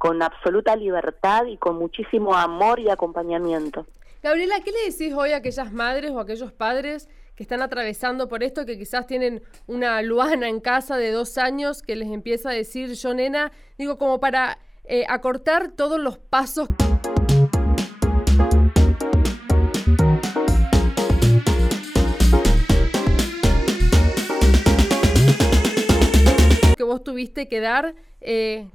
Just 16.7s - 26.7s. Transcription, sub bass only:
16.80 16.95 C#2 loud
17.17 17.24 C#2 loud
17.29 17.44 C#3 loud
17.66 17.73 C#2 medium
18.02 18.18 C#2 medium
18.27 18.43 C#2 medium
18.52 18.67 D2 medium
18.76 18.92 D#2 loud
19.13 19.21 D#2 loud
19.50 19.66 D#2 medium
19.87 19.95 D#2 loud
19.99 20.15 D#3 loud
20.48 20.64 A1 loud
20.73 20.88 A#1 loud
21.10 21.18 A#1 medium
21.22 21.38 A#2 loud
21.59 21.67 A#1 medium
21.96 22.11 A#1 medium
22.20 22.36 A#1 loud
22.45 22.61 D1 medium
22.70 22.85 D#1 loud
23.07 23.14 D#1 loud
23.44 23.59 D#1 medium
23.80 23.88 D#1 loud
23.92 24.08 D#2 loud
24.42 24.57 C2 medium
24.66 24.82 C#2 loud
25.03 25.17 C#2 loud
25.15 25.31 C#3 loud
25.52 25.60 C#2 loud
25.89 26.05 C#2 medium
26.14 26.29 C#2 loud
26.38 26.54 D2 medium
26.63 26.74 D#2 loud

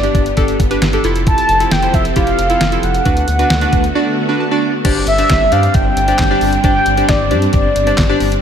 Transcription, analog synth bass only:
0.15 0.30 G1 loud
0.37 0.53 G1 loud
0.60 0.75 G1 loud
0.82 0.97 G1 loud
1.04 1.36 F1 loud
1.49 1.65 F1 loud
1.71 1.87 F1 loud
1.94 2.09 F1 loud
2.16 2.32 F1 loud
2.39 2.54 F1 loud
2.61 2.77 F1 loud
2.83 2.99 F1 loud
3.06 3.21 D2 loud
3.28 3.44 D2 loud
3.50 3.66 D2 loud
3.73 3.88 D2 loud
4.85 5.00 G1 loud
5.07 5.23 G1 loud
5.30 5.45 G1 loud
5.52 5.68 G2 loud
5.74 5.90 G1 loud
5.96 6.12 G1 loud
6.19 6.35 G1 loud
6.41 6.57 G1 loud
6.64 6.80 G1 loud
6.86 7.02 G1 loud
7.09 7.32 G1 loud
7.31 7.47 G2 loud
7.53 7.69 G1 loud
7.76 7.92 G1 medium
7.98 8.14 G1 loud
8.21 8.36 G1 loud

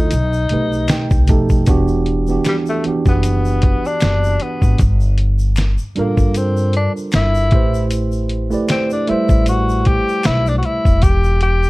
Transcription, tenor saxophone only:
0.00 1.30 D#4 medium
2.48 2.57 G3 medium
2.69 2.85 A3 medium
3.08 3.88 B3 medium
3.87 4.44 D4 loud
4.42 4.80 B3 medium
5.99 6.39 A#3 medium
6.37 6.75 C4 medium
6.76 6.92 D4 medium
7.15 7.88 E4 loud
8.71 8.90 C4 medium
8.93 9.10 D4 medium
9.09 9.47 E4 medium
9.49 9.89 F#4 loud
9.87 10.28 G4 loud
10.26 10.49 E4 loud
10.48 10.58 D4 loud
10.58 10.67 F#4 medium
10.65 11.05 E4 medium
11.04 11.42 G4 loud
11.43 11.70 G4 medium

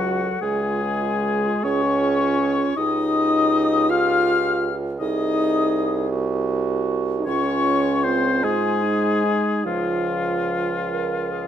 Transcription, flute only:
0.00 0.45 F#5 medium
0.43 1.64 G#5 medium
1.65 2.79 C#6 medium
2.78 3.91 D#6 medium
3.90 4.75 F6 medium
5.00 6.07 D#6 medium
7.26 8.05 C#6 medium
8.04 8.45 C6 medium
8.43 9.65 G#5 medium
9.65 11.47 F5 medium

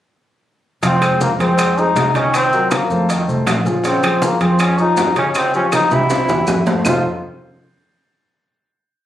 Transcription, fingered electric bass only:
0.83 1.35 F1 medium
1.39 1.91 F2 medium
1.95 2.84 C2 medium
2.90 3.25 F2 medium
3.28 3.45 C2 medium
3.47 4.35 A#1 medium
4.41 4.93 F2 medium
4.97 5.85 G2 medium
5.91 6.26 C2 medium
6.29 6.46 E2 medium
6.47 6.81 F2 medium
6.85 7.03 F1 loud

